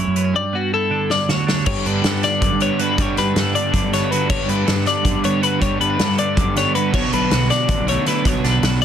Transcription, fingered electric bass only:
0.07 0.34 F#2 medium
1.66 1.75 G2 loud
1.86 2.03 G2 medium
2.05 2.22 G2 loud
2.42 2.50 F#2 medium
2.52 2.69 G2 medium
2.98 3.07 G2 loud
3.18 3.35 G2 medium
3.36 3.54 G2 loud
3.74 3.82 F#2 medium
3.84 4.01 G2 medium
4.30 4.39 G2 loud
4.49 4.66 G2 loud
4.68 4.85 G2 loud
5.05 5.14 F#2 medium
5.15 5.32 G2 medium
5.62 5.70 G2 medium
5.81 5.98 G2 medium
6.00 6.17 G2 loud
6.38 6.46 F#2 medium
6.46 6.64 G2 medium
6.94 7.02 B1 medium
7.13 7.30 B1 medium
7.33 7.49 B1 loud
7.69 7.77 A1 medium
7.80 7.96 B1 medium
8.26 8.34 B1 medium
8.44 8.62 B1 medium
8.63 8.80 B1 loud

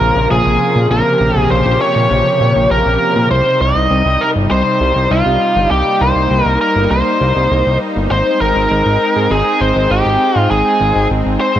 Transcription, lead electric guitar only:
0.00 0.27 A#4 loud
0.31 0.87 G#4 loud
0.91 1.38 A#4 loud
1.38 1.51 G#4 loud
1.51 1.81 C5 loud
1.81 2.71 C#5 loud
2.71 3.27 A#4 loud
3.31 3.59 C5 loud
3.61 4.23 D#5 loud
4.21 4.29 A#4 loud
4.51 5.13 C5 loud
5.11 5.71 F4 medium
5.71 6.02 G4 loud
6.01 6.44 C5 loud
6.44 6.57 A#4 loud
6.61 6.91 A#4 loud
6.91 7.77 C5 loud
8.11 8.39 C5 loud
8.41 9.34 A#4 loud
9.31 9.62 G#4 loud
9.61 9.89 C5 loud
9.91 10.39 G4 medium
10.39 10.50 F4 medium
10.51 11.07 G#4 medium
11.41 11.60 C5 loud

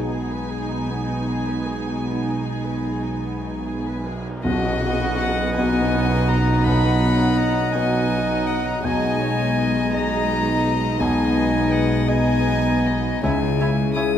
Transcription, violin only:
4.44 5.15 D#5 medium
5.18 5.54 F#5 medium
5.55 6.30 G#5 medium
6.28 6.66 A#5 medium
6.64 7.39 B5 medium
7.37 7.74 A#5 medium
7.73 8.49 G#5 medium
8.47 8.67 F#5 medium
8.66 8.83 A#5 medium
8.84 9.90 G#5 medium
9.93 11.02 A#5 loud
11.00 11.74 G#5 medium
11.73 12.10 F#5 medium
12.09 12.88 G#5 medium
12.86 13.23 D#5 medium
13.24 13.94 G#5 medium
13.94 14.18 D#6 medium

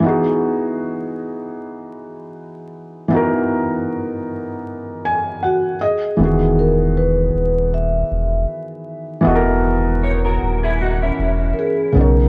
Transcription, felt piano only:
0.00 3.05 E3 medium
0.00 3.06 B3 medium
0.04 3.07 D#4 medium
0.04 3.08 F#4 medium
0.08 3.09 G#4 medium
3.08 5.75 E3 medium
3.08 5.76 B3 medium
3.08 5.77 D#4 medium
3.14 5.78 F#4 medium
3.14 5.79 A#4 medium
5.05 5.40 G#5 medium
5.43 5.78 F#5 medium
5.81 6.16 D#5 medium
6.17 9.19 E3 medium
6.17 9.21 B3 medium
6.21 9.23 D#3 medium
6.21 9.24 F#4 medium
6.25 9.25 G#4 medium
9.21 11.89 E3 medium
9.21 11.90 B3 medium
9.21 11.91 D#5 medium
9.27 11.92 F#4 medium
9.27 9.35 A4 medium
9.35 11.96 A#4 medium
11.92 12.28 C#3 medium
11.92 12.28 B3 medium
11.96 12.28 C#4 medium
11.96 12.28 D#4 medium
12.01 12.28 C#5 medium

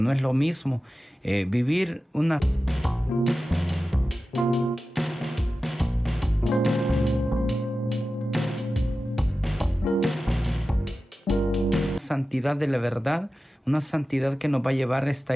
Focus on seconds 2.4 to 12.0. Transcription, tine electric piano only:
3.07 3.28 C3 medium
3.07 3.29 A#3 medium
3.11 3.30 F4 medium
4.33 4.70 C3 medium
4.33 4.71 A#3 medium
4.38 4.73 F4 loud
6.43 9.14 A#2 loud
6.43 9.15 G#3 medium
6.49 9.17 C#4 medium
6.49 9.19 C5 loud
9.82 10.04 G3 medium
9.82 10.04 C#4 medium
9.82 10.05 F4 medium
9.87 10.06 A#4 medium
11.27 11.98 G3 medium
11.27 11.98 C#4 medium
11.27 11.98 F4 medium
11.32 11.98 A#4 medium

